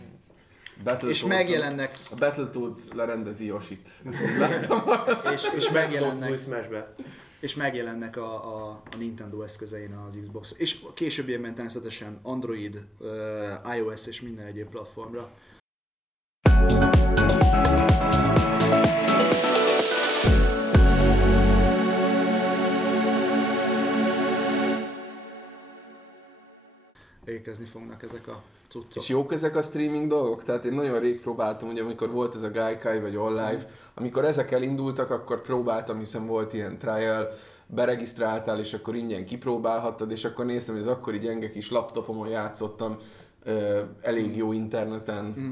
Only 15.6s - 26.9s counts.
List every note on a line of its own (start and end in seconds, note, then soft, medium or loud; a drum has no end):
16.45 16.79 F#3 medium
16.45 16.79 A3 medium
16.45 16.79 C#4 medium
16.45 16.79 F#4 medium
16.45 17.40 A4 medium
16.45 16.79 C#5 medium
16.45 17.40 C#5 medium
16.45 16.79 F#5 loud
16.45 17.40 F#5 medium
16.45 19.29 C#6 medium
16.45 16.79 F#6 medium
16.45 kick loud
16.45 snare soft
16.45 riser medium
16.45 shaker soft
16.70 16.85 F#1 medium
16.70 open hi-hat loud
16.70 shaker medium
16.81 17.14 F#3 medium
16.81 17.14 A3 medium
16.81 17.14 C#4 medium
16.81 17.15 C#4 medium
16.81 17.14 F#4 medium
16.81 17.15 F#4 medium
16.81 17.14 C#5 medium
16.81 17.14 F#5 medium
16.81 17.14 F#6 medium
16.81 shaker soft
16.93 kick loud
16.93 snare soft
16.93 shaker soft
17.17 17.32 F#1 medium
17.17 17.50 E3 medium
17.17 17.50 G#3 medium
17.17 17.36 A3 medium
17.17 17.36 C#4 medium
17.17 17.50 C#4 medium
17.17 17.36 F#4 medium
17.17 17.51 F#4 loud
17.17 17.36 C#5 medium
17.17 17.36 F#5 loud
17.17 17.36 F#6 loud
17.17 open hi-hat loud
17.17 shaker medium
17.29 17.39 C#5 medium
17.29 open hi-hat medium
17.29 shaker soft
17.41 18.35 G#4 medium
17.41 18.35 C#5 medium
17.41 19.30 E5 medium
17.41 17.52 F#5 medium
17.41 kick loud
17.41 snare medium
17.41 shaker soft
17.52 17.74 E3 medium
17.52 17.83 G#3 medium
17.52 17.74 G#3 medium
17.52 17.83 C#4 medium
17.52 17.74 C#4 medium
17.52 17.83 E4 medium
17.52 17.74 G#4 loud
17.52 17.83 C#5 medium
17.52 17.83 E5 loud
17.52 17.83 E6 loud
17.65 17.80 C#2 medium
17.65 cross-stick medium
17.65 open hi-hat loud
17.65 shaker medium
17.76 17.88 E3 medium
17.76 17.88 G#3 medium
17.76 17.88 C#4 medium
17.76 17.89 E4 loud
17.76 shaker soft
17.89 kick loud
17.89 snare medium
17.89 shaker soft
18.00 18.12 E3 medium
18.00 18.12 G#3 medium
18.00 18.34 G#3 medium
18.00 18.34 C#4 medium
18.00 18.12 C#4 medium
18.00 18.34 E4 medium
18.00 18.12 E4 medium
18.00 18.34 C#5 medium
18.00 18.34 E5 medium
18.00 18.33 E6 medium
18.13 18.20 C#2 medium
18.13 open hi-hat loud
18.13 shaker medium
18.24 18.40 A1 loud
18.24 shaker soft
18.36 18.69 A2 medium
18.36 18.69 E3 medium
18.36 18.69 A3 medium
18.36 18.69 C#4 medium
18.36 18.69 E4 medium
18.36 18.70 E4 medium
18.36 19.31 A4 medium
18.36 18.69 C#5 medium
18.36 19.31 C#5 medium
18.36 18.69 E6 loud
18.36 kick loud
18.36 snare medium
18.36 shaker soft
18.60 18.75 A1 loud
18.60 snare medium
18.60 open hi-hat loud
18.60 shaker medium
18.71 19.05 A2 medium
18.71 19.05 E3 medium
18.71 19.05 A3 medium
18.71 19.05 C#4 medium
18.71 19.05 E4 medium
18.71 19.05 C#5 medium
18.71 18.83 E5 medium
18.71 19.05 E5 medium
18.71 19.05 E6 medium
18.71 shaker soft
18.84 kick loud
18.84 snare medium
18.84 shaker soft
19.07 19.23 A1 medium
19.07 19.40 B2 medium
19.07 19.41 F#3 medium
19.07 19.27 A3 medium
19.07 19.41 B3 medium
19.07 19.27 C#4 medium
19.07 19.41 D4 medium
19.07 19.27 E4 medium
19.07 19.41 G#4 loud
19.07 19.27 C#5 medium
19.07 19.27 E5 loud
19.07 19.27 E6 loud
19.07 snare medium
19.07 open hi-hat loud
19.07 shaker medium
19.20 19.31 B4 medium
19.20 open hi-hat medium
19.20 shaker soft
19.32 20.26 B4 medium
19.32 20.26 D5 medium
19.32 20.26 F#5 medium
19.32 20.26 D6 medium
19.32 kick loud
19.32 snare medium
19.32 shaker soft
19.43 19.64 B2 medium
19.43 19.64 F#3 medium
19.43 19.64 B3 medium
19.43 19.74 B3 loud
19.43 19.74 D4 medium
19.43 19.65 D4 medium
19.43 19.74 F#4 medium
19.43 19.65 A4 loud
19.43 19.74 D5 medium
19.43 19.74 E5 loud
19.43 19.74 E6 loud
19.43 snare medium
19.55 19.70 B1 loud
19.55 19.63 A4 loud
19.55 snare loud
19.55 open hi-hat loud
19.55 shaker medium
19.67 19.78 B2 medium
19.67 19.79 F#3 medium
19.67 19.79 B3 medium
19.67 19.79 D4 medium
19.67 19.79 F#4 loud
19.67 19.75 A4 medium
19.67 snare medium
19.67 shaker soft
19.79 kick loud
19.79 snare loud
19.79 shaker soft
19.85 snare medium
19.90 20.02 B2 medium
19.90 20.02 F#3 medium
19.90 20.03 B3 medium
19.90 20.24 B3 medium
19.90 20.24 D4 medium
19.90 20.03 D4 medium
19.90 20.03 E4 medium
19.90 20.24 F#4 medium
19.90 20.24 D5 medium
19.90 20.24 F#5 medium
19.90 20.24 F#6 loud
19.90 snare medium
19.97 snare medium
20.03 20.11 B1 medium
20.03 snare loud
20.03 open hi-hat loud
20.03 shaker medium
20.09 snare loud
20.15 20.22 B1 loud
20.15 snare loud
20.15 shaker soft
20.21 snare loud
20.25 20.40 F#1 loud
20.25 20.39 F#3 medium
20.25 20.40 A3 medium
20.25 24.24 A3 medium
20.25 20.40 C#4 medium
20.25 24.24 C#4 medium
20.25 20.41 C#4 medium
20.25 20.40 F#4 medium
20.25 24.24 F#4 medium
20.25 20.41 F#4 medium
20.25 20.40 C#5 medium
20.25 24.24 C#5 medium
20.25 20.40 F#5 loud
20.25 24.24 F#5 medium
20.25 20.40 F#6 medium
20.25 kick loud
20.25 snare medium
20.73 21.66 F#1 loud
20.73 24.69 F#3 medium
20.73 24.71 A3 medium
20.73 24.71 C#4 medium
20.73 24.72 C#4 medium
20.73 24.71 F#4 medium
20.73 24.73 F#4 loud
20.73 24.71 C#5 medium
20.73 24.71 F#5 medium
20.73 24.71 F#6 medium
20.73 kick loud
20.73 crash medium